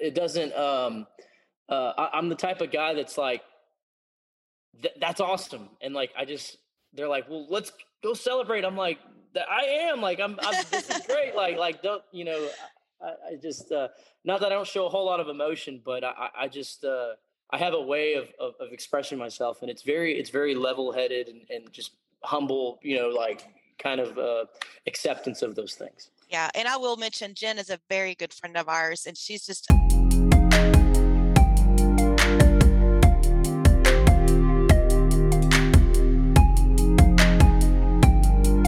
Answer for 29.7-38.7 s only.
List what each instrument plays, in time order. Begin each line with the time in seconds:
29.70 808-style bass F1, analog synth pad F3 C4 D#4 G#4, synth pluck G#5
29.90 closed hi-hat
30.11 closed hi-hat
30.32 808-style bass F1, synth pluck F5, kick, closed hi-hat
30.53 synth pluck D#5, clap, closed hi-hat
30.74 808-style bass F1, synth pluck G#5, kick, closed hi-hat
30.95 closed hi-hat
31.36 808-style bass G1, analog synth pad G3 D4 F4 A#4, synth pluck G5, kick, closed hi-hat
31.57 closed hi-hat
31.78 closed hi-hat
31.88 808-style bass G#1
31.98 synth pluck F5, closed hi-hat
32.19 clap, closed hi-hat
32.40 808-style bass G1, synth pluck D5, kick, closed hi-hat
32.61 808-style bass G1, kick, closed hi-hat
33.03 808-style bass D#1, analog synth pad D#3 C4 F4 G4, synth pluck F5, kick, closed hi-hat
33.23 closed hi-hat
33.44 closed hi-hat
33.65 808-style bass D#1, synth pluck D5, kick, closed hi-hat
33.86 synth pluck C5, clap, closed hi-hat
33.96 808-style bass A#1
34.07 808-style bass D#1, synth pluck F5, kick, closed hi-hat
34.28 closed hi-hat
34.69 808-style bass D#1, synth pluck D#5, kick, closed hi-hat
34.90 closed hi-hat
35.11 closed hi-hat
35.32 synth pluck F5, closed hi-hat
35.42 closed hi-hat
35.53 clap, closed hi-hat
35.74 808-style bass D#1, kick, closed hi-hat
35.94 closed hi-hat
36.36 808-style bass F1, analog synth pad F3 D#4 G#4, synth pluck G#5, kick, closed hi-hat
36.57 closed hi-hat
36.78 closed hi-hat
36.98 808-style bass F1, synth pluck F5, kick, closed hi-hat
37.19 synth pluck D#5, clap, closed hi-hat
37.40 808-style bass F1, synth pluck G#5, kick, closed hi-hat
37.61 closed hi-hat
38.03 808-style bass G1, analog synth pad G3 D4 F4 A#4, synth pluck G5, kick, closed hi-hat
38.23 closed hi-hat
38.44 closed hi-hat
38.55 808-style bass G#1